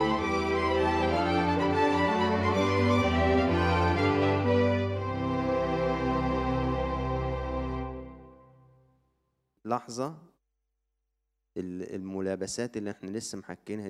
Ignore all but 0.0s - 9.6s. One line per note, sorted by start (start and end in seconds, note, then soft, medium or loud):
0.00 0.20 D2 soft
0.00 0.20 A3 soft
0.00 0.19 E4 soft
0.00 0.19 G4 soft
0.00 0.21 A4 medium
0.00 0.20 C5 soft
0.10 0.21 C6 medium
0.19 1.12 E2 soft
0.19 1.11 G3 soft
0.19 1.12 E4 medium
0.19 0.65 G4 soft
0.19 1.14 G4 medium
0.19 0.67 B4 soft
0.19 0.54 D6 medium
0.56 0.67 C6 medium
0.66 1.12 G4 soft
0.66 1.12 C5 soft
0.66 0.79 B5 medium
0.79 1.02 A5 medium
1.02 1.14 G5 medium
1.12 2.07 F2 medium
1.12 1.61 F3 medium
1.12 2.55 D4 medium
1.12 1.59 A4 soft
1.12 1.59 A4 medium
1.12 1.58 D5 soft
1.12 1.24 F5 medium
1.25 1.48 G5 medium
1.48 1.53 A5 medium
1.59 2.07 D3 medium
1.59 2.06 G4 medium
1.59 2.06 A4 medium
1.59 3.44 D5 medium
1.59 1.64 B5 medium
1.72 1.95 A5 medium
1.96 2.07 B5 medium
2.06 2.54 F#2 medium
2.06 2.53 A3 medium
2.06 2.54 F#4 medium
2.06 2.53 A4 medium
2.06 2.19 A5 medium
2.20 2.28 B5 medium
2.43 2.48 C6 medium
2.53 3.01 G2 medium
2.53 3.00 G3 medium
2.53 3.01 B3 medium
2.53 3.01 D4 medium
2.53 3.00 B4 medium
2.53 2.65 D6 medium
2.67 2.90 C6 medium
2.90 3.01 D6 medium
3.01 3.47 E2 medium
3.01 3.47 G3 medium
3.01 3.47 C4 medium
3.01 3.48 G4 medium
3.01 3.13 D5 medium
3.14 3.37 E5 medium
3.38 3.42 F5 medium
3.48 3.95 F2 medium
3.48 3.95 F3 medium
3.48 3.95 D4 medium
3.48 3.95 F4 medium
3.48 3.71 A4 medium
3.48 3.72 B4 medium
3.48 3.96 G5 medium
3.72 3.96 A4 medium
3.96 4.75 G2 medium
3.96 4.46 D3 medium
3.96 4.45 D4 medium
3.96 4.44 G4 medium
3.96 4.44 B4 soft
3.96 4.05 F5 medium
4.22 4.30 E5 medium
4.45 4.74 G3 soft
4.45 4.75 B3 medium
4.45 4.74 B4 soft
4.45 4.71 B4 medium
4.45 4.96 D5 medium
4.96 7.73 C2 soft
4.96 7.73 C3 soft
4.96 7.72 E3 soft
4.96 7.72 C4 soft
4.96 7.73 G4 soft
4.96 7.72 C5 soft
4.96 7.73 C5 medium